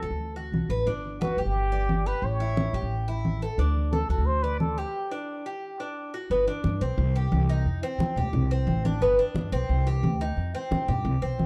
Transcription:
0.00 0.10 D2 medium
0.00 0.15 A4 loud
0.00 0.35 A4 medium
0.00 high conga soft
0.10 0.51 D2 medium
0.20 high conga soft
0.36 0.69 F#4 medium
0.36 high conga soft
0.52 0.68 B1 medium
0.52 high conga medium
0.69 0.85 A1 medium
0.69 0.87 B4 medium
0.69 high conga soft
0.86 1.35 G1 medium
0.86 1.20 D4 medium
0.86 high conga soft
1.05 high conga soft
1.21 1.40 F#4 medium
1.21 1.38 B4 medium
1.21 high conga medium
1.37 1.45 G1 medium
1.37 1.71 G4 medium
1.37 2.08 G4 medium
1.37 high conga soft
1.45 2.10 G1 medium
1.56 high conga soft
1.72 2.05 D5 medium
1.72 high conga soft
1.89 high conga medium
2.06 2.39 G4 medium
2.06 2.26 B4 medium
2.06 high conga soft
2.22 2.71 A1 medium
2.22 2.92 C#5 medium
2.22 high conga soft
2.40 2.73 E4 medium
2.40 high conga soft
2.57 high conga medium
2.73 2.81 A1 medium
2.73 3.07 G4 medium
2.73 high conga soft
2.82 3.47 A1 medium
2.92 high conga soft
3.08 3.41 E4 medium
3.08 high conga soft
3.25 high conga medium
3.42 3.58 A4 medium
3.42 high conga soft
3.58 4.07 D2 medium
3.58 3.92 D4 medium
3.58 high conga soft
3.76 high conga soft
3.93 4.08 A4 loud
3.93 4.09 A4 medium
3.93 high conga medium
4.09 4.17 D2 medium
4.09 4.43 F#4 medium
4.09 4.27 A4 medium
4.09 high conga soft
4.18 4.83 D2 medium
4.26 4.44 C5 loud
4.26 high conga soft
4.42 4.59 B4 loud
4.42 4.77 D5 medium
4.42 high conga soft
4.60 4.80 A4 medium
4.60 high conga medium
4.77 5.11 G4 medium
4.77 5.12 G4 medium
4.77 high conga soft
5.11 5.44 D4 medium
5.46 5.79 G4 medium
5.80 6.13 D4 medium
6.14 6.30 F#4 medium
6.30 6.46 G1 medium
6.30 6.47 B3 medium
6.30 high conga soft
6.47 6.80 D4 medium
6.47 high conga soft
6.64 6.80 G2 medium
6.64 high conga medium
6.81 6.97 B1 loud
6.81 7.14 C4 medium
6.81 high conga soft
6.98 7.30 C2 loud
6.98 high conga soft
7.15 7.48 G4 medium
7.15 high conga soft
7.32 7.64 C2 loud
7.32 high conga medium
7.49 7.82 D#4 medium
7.65 7.82 F2 medium
7.65 high conga soft
7.83 8.16 C4 medium
7.83 high conga soft
7.99 8.15 F3 loud
7.99 high conga medium
8.16 8.33 D2 medium
8.16 8.50 G4 medium
8.16 high conga soft
8.16 low conga medium
8.33 8.66 C2 loud
8.33 high conga soft
8.33 low conga medium
8.51 8.84 C4 medium
8.51 high conga soft
8.67 9.00 A1 loud
8.67 high conga medium
8.85 9.01 D4 medium
8.85 high conga medium
9.01 9.17 G1 medium
9.01 9.18 B3 medium
9.01 high conga soft
9.19 9.52 D4 medium
9.19 high conga soft
9.34 9.51 G2 loud
9.34 high conga medium
9.52 9.69 B1 loud
9.52 9.85 C4 medium
9.52 high conga soft
9.69 10.02 C2 loud
9.69 high conga soft
9.87 10.20 G4 medium
9.87 high conga soft
10.03 10.36 D2 loud
10.03 high conga medium
10.21 10.54 D#4 medium
10.37 10.53 F2 medium
10.37 high conga soft
10.55 10.88 C4 medium
10.55 high conga soft
10.71 10.87 F3 loud
10.71 high conga medium
10.88 11.04 G2 medium
10.88 11.21 G4 medium
10.88 high conga soft
10.88 low conga medium
11.05 11.21 C2 loud
11.05 high conga soft
11.22 11.37 B1 medium
11.22 11.45 C4 medium
11.22 high conga soft
11.39 11.45 A1 medium
11.39 high conga medium

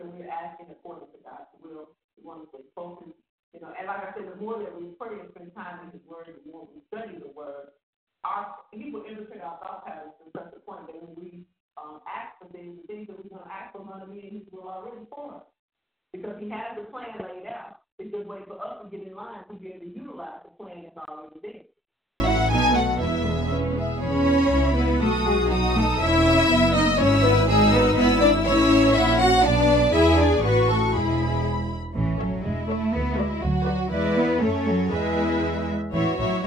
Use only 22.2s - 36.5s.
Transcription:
22.20 22.49 A1 medium
22.20 22.49 A2 medium
22.25 22.50 F#3 medium
22.25 22.50 E4 soft
22.25 22.50 F#4 medium
22.25 22.50 E5 medium
22.25 22.51 F#5 medium
22.50 23.00 B1 medium
22.50 23.00 B2 medium
22.50 22.72 B3 medium
22.50 22.73 D#4 medium
22.50 22.74 A4 soft
22.50 22.74 B4 soft
22.50 22.75 G#5 medium
22.74 23.00 A3 soft
22.74 22.98 B3 soft
22.74 23.01 F#4 soft
22.74 23.01 A4 soft
22.74 23.01 F#5 medium
23.00 23.81 E1 soft
23.00 23.81 E2 soft
23.00 23.24 B3 soft
23.00 23.24 E4 soft
23.00 23.25 B4 soft
23.00 23.51 E5 soft
23.25 23.51 G#3 soft
23.25 23.51 B3 soft
23.25 23.51 G#4 soft
23.25 23.51 E5 soft
23.50 23.74 C#4 soft
23.50 23.77 B4 soft
23.76 24.01 B3 soft
23.76 24.02 G#4 soft
23.76 24.03 E5 soft
24.02 24.49 E2 medium
24.02 24.72 C#4 medium
24.02 24.72 C#5 medium
24.02 24.98 B5 soft
24.52 25.01 C#2 soft
24.52 24.98 E4 medium
24.77 25.01 B3 medium
24.77 25.01 B4 medium
25.01 26.01 B1 medium
25.01 25.26 A3 medium
25.01 25.50 F#4 medium
25.01 25.26 A4 medium
25.01 25.50 D#6 medium
25.26 25.34 G#3 medium
25.26 25.51 G#4 medium
25.50 25.59 F#3 medium
25.50 26.01 D#4 medium
25.50 25.76 F#4 medium
25.50 26.01 D#6 medium
25.76 25.84 A3 medium
25.76 26.01 A4 medium
26.01 26.50 E1 medium
26.01 26.50 C#4 medium
26.01 26.74 E4 medium
26.01 26.74 E5 medium
26.01 26.99 E6 medium
26.51 26.99 F#1 medium
26.51 27.00 B3 medium
26.75 26.83 D#4 medium
26.75 26.99 D#5 medium
26.99 27.97 G#1 medium
26.99 27.24 C#4 medium
26.99 27.49 E4 medium
26.99 27.24 C#5 medium
26.99 27.48 E6 medium
27.24 27.33 B3 medium
27.24 27.49 B4 loud
27.49 27.73 G#3 medium
27.49 27.97 D#4 medium
27.49 27.73 G#4 medium
27.49 27.97 E6 medium
27.73 27.82 B3 medium
27.73 27.96 B4 medium
27.97 28.45 G#1 medium
27.97 28.22 B3 medium
27.97 28.95 E4 medium
27.97 28.21 B4 loud
27.97 28.46 E6 medium
28.20 28.30 D4 medium
28.20 28.28 D5 medium
28.45 28.95 A1 medium
28.45 28.94 C#4 medium
28.45 28.93 C#5 loud
28.45 28.94 E6 medium
28.94 29.44 A#1 medium
28.94 29.43 C#4 medium
28.94 29.19 E4 medium
28.94 29.19 E5 medium
28.94 29.44 F#5 medium
29.19 29.44 F#4 medium
29.19 29.43 F#5 loud
29.44 29.93 B1 medium
29.44 29.92 B3 medium
29.44 29.93 D4 medium
29.44 29.93 D5 loud
29.44 29.93 A5 medium
29.93 30.39 E2 medium
29.93 30.17 E4 medium
29.93 30.42 G#4 medium
29.93 30.18 E5 medium
29.93 30.40 G#5 soft
30.18 30.43 D4 medium
30.18 30.43 D5 medium
30.42 30.94 A1 medium
30.42 30.67 B3 medium
30.42 30.94 F#4 medium
30.42 30.68 B4 medium
30.42 30.94 C#6 medium
30.68 30.94 A3 medium
30.68 30.94 A4 medium
30.93 31.75 E1 medium
30.93 31.44 G#3 medium
30.93 31.71 E4 soft
30.93 31.44 G#4 medium
30.93 31.76 B5 soft
31.95 32.34 A1 medium
31.95 32.18 E3 medium
31.95 32.42 C#4 soft
32.19 32.44 F#3 soft
32.19 32.38 A4 soft
32.19 32.38 C#5 soft
32.19 32.39 E5 soft
32.44 32.84 E1 soft
32.44 32.69 G#3 medium
32.44 33.41 E4 soft
32.69 32.93 A3 medium
32.69 32.87 A4 soft
32.69 32.87 C#5 soft
32.69 32.88 E5 soft
32.93 33.33 D2 medium
32.93 33.18 B3 medium
33.17 33.42 G#3 medium
33.17 33.36 F#4 soft
33.17 33.36 B4 soft
33.17 33.37 D5 soft
33.42 33.82 D2 medium
33.42 33.92 F#3 medium
33.42 33.92 F#4 medium
33.66 33.85 F#4 soft
33.66 33.85 B4 soft
33.66 33.85 D5 soft
33.90 34.38 E2 medium
33.90 34.16 G#3 medium
33.90 34.37 E4 soft
33.90 34.40 E4 medium
33.90 34.37 B4 soft
33.90 34.38 D5 soft
34.17 34.42 B3 medium
34.40 34.92 F#2 soft
34.40 34.67 A3 medium
34.40 34.90 C#4 medium
34.40 34.92 A4 soft
34.40 34.92 C#5 soft
34.66 34.92 F#3 medium
34.92 35.73 E2 soft
34.92 35.67 G#3 medium
34.92 35.73 E4 soft
34.92 35.67 G#4 soft
34.92 35.73 B4 soft
34.92 35.74 E5 soft
35.94 36.02 A1 soft
35.94 36.17 E3 medium
35.94 36.18 E4 soft
35.94 36.40 F#4 soft
35.94 36.18 C#5 soft
35.94 36.17 E5 soft
36.18 36.27 A1 soft
36.18 36.43 F#3 soft
36.18 36.42 E4 soft
36.18 36.43 C#5 soft
36.18 36.43 E5 soft
36.43 36.47 E4 soft

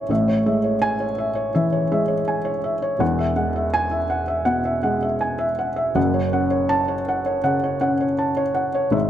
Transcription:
0.00 0.12 E3 medium
0.00 0.12 G#3 medium
0.00 0.12 C#5 medium
0.00 0.11 E5 medium
0.00 0.12 G#5 medium
0.09 1.51 A1 medium
0.09 1.51 A2 medium
0.09 0.39 E5 medium
0.28 0.57 C#5 medium
0.46 1.04 G#3 soft
0.46 0.75 E5 medium
0.64 0.93 C#5 medium
0.82 1.11 G#5 medium
1.00 1.29 C#5 medium
1.18 1.48 E5 medium
1.35 1.65 C#5 medium
1.55 2.13 E3 medium
1.55 1.84 E5 medium
1.72 2.02 C#5 medium
1.92 2.50 G#3 medium
1.92 2.21 E5 medium
2.08 2.38 C#5 medium
2.28 2.57 G#5 medium
2.45 2.75 C#5 medium
2.64 2.94 E5 medium
2.82 3.01 C#5 medium
2.99 4.43 E1 medium
2.99 4.43 E2 medium
2.99 3.30 F#5 medium
3.19 3.48 E5 medium
3.36 3.96 G#3 medium
3.36 3.66 F#5 medium
3.56 3.85 E5 medium
3.74 4.03 G#5 medium
3.91 4.21 E5 medium
4.10 4.40 F#5 medium
4.28 4.58 E5 medium
4.45 5.06 B2 medium
4.45 4.76 F#5 medium
4.65 4.95 E5 medium
4.83 5.44 G#3 medium
4.83 5.13 F#5 medium
5.03 5.33 E5 medium
5.21 5.51 G#5 medium
5.39 5.69 E5 medium
5.59 5.89 F#5 medium
5.76 5.96 E5 medium
5.95 7.41 F#1 medium
5.95 7.41 F#2 medium
5.95 6.26 F#5 medium
6.14 6.44 C#5 medium
6.33 6.93 C#4 medium
6.33 6.63 F#5 medium
6.50 6.81 C#5 medium
6.69 7.00 A5 medium
6.88 7.19 C#5 medium
7.08 7.38 F#5 medium
7.26 7.56 C#5 medium
7.44 8.04 C#3 medium
7.44 7.74 F#5 medium
7.64 7.94 C#5 medium
7.81 8.41 C#4 medium
7.81 8.12 F#5 medium
8.01 8.31 C#5 medium
8.19 8.49 A5 medium
8.37 8.67 C#5 medium
8.54 8.86 F#5 medium
8.75 8.94 C#5 medium
8.91 9.09 G#1 medium
8.91 9.09 G#2 medium
8.91 9.09 E5 medium

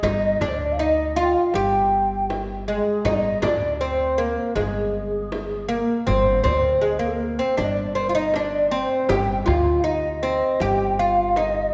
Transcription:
0.03 0.34 G1 medium
0.03 0.41 D#4 medium
0.03 0.43 D#5 medium
0.03 frame drum medium
0.41 1.34 D2 medium
0.41 0.79 D4 medium
0.41 0.50 D5 medium
0.41 frame drum medium
0.49 0.57 C5 medium
0.56 0.74 D5 medium
0.72 0.78 F5 medium
0.78 1.16 D#4 medium
0.78 1.19 D#5 medium
0.78 0.83 F5 medium
1.16 1.55 F4 medium
1.16 1.24 F5 medium
1.23 1.30 G5 medium
1.30 1.53 F5 medium
1.30 1.34 G5 medium
1.54 2.78 G1 medium
1.54 2.71 G4 medium
1.54 2.36 G5 medium
1.54 frame drum medium
2.30 frame drum medium
2.67 3.03 G#3 medium
2.67 3.07 G#4 medium
3.05 3.36 G1 medium
3.05 3.42 D#4 medium
3.05 3.14 D#5 medium
3.05 frame drum medium
3.12 3.21 D5 medium
3.19 3.44 D#5 medium
3.42 4.36 D2 medium
3.42 3.80 D4 medium
3.42 3.81 D5 medium
3.42 frame drum medium
3.80 4.20 C4 medium
3.80 4.16 C5 medium
4.16 4.55 A#3 medium
4.16 4.58 A#4 medium
4.16 4.21 C5 medium
4.55 5.80 G1 medium
4.55 5.68 G#3 medium
4.55 5.71 G#4 medium
4.55 frame drum medium
5.32 frame drum medium
5.69 6.08 A#3 medium
5.69 6.09 A#4 medium
6.07 6.38 G1 medium
6.07 6.42 C4 medium
6.07 6.47 C5 medium
6.07 frame drum medium
6.44 7.38 D2 medium
6.44 6.83 C4 medium
6.44 6.56 D5 medium
6.44 frame drum medium
6.55 6.64 C5 medium
6.63 6.73 A#4 medium
6.72 6.83 C5 medium
6.81 6.99 G#3 medium
6.81 7.02 G#4 medium
6.99 7.40 A#3 medium
6.99 7.40 A#4 medium
7.38 7.57 C4 medium
7.38 7.57 C5 medium
7.57 8.83 G1 medium
7.57 7.95 D4 medium
7.57 7.65 D5 medium
7.57 frame drum medium
7.64 7.72 D#5 medium
7.71 7.97 D5 medium
7.95 8.09 C4 medium
7.95 8.02 C5 medium
8.00 8.08 A#4 medium
8.07 8.14 F4 medium
8.07 8.18 C5 medium
8.15 8.34 D#4 medium
8.15 8.35 D#5 medium
8.34 8.71 D4 medium
8.34 8.41 D#5 medium
8.34 frame drum medium
8.40 8.72 D5 medium
8.71 9.07 C4 medium
8.71 9.12 C5 medium
9.09 9.41 G1 medium
9.09 9.45 G4 medium
9.09 9.48 G5 medium
9.09 frame drum medium
9.46 10.41 D2 medium
9.46 9.83 F4 medium
9.46 frame drum medium
9.78 9.88 F5 medium
9.84 10.22 D#4 medium
9.84 10.63 D#5 medium
10.23 10.61 C4 medium
10.60 11.73 G1 medium
10.60 10.99 G4 medium
10.60 11.01 G5 medium
10.60 frame drum medium
10.99 11.37 F4 medium
10.99 11.38 F5 medium
11.36 11.73 D#4 medium
11.36 11.73 D#5 medium
11.36 frame drum medium

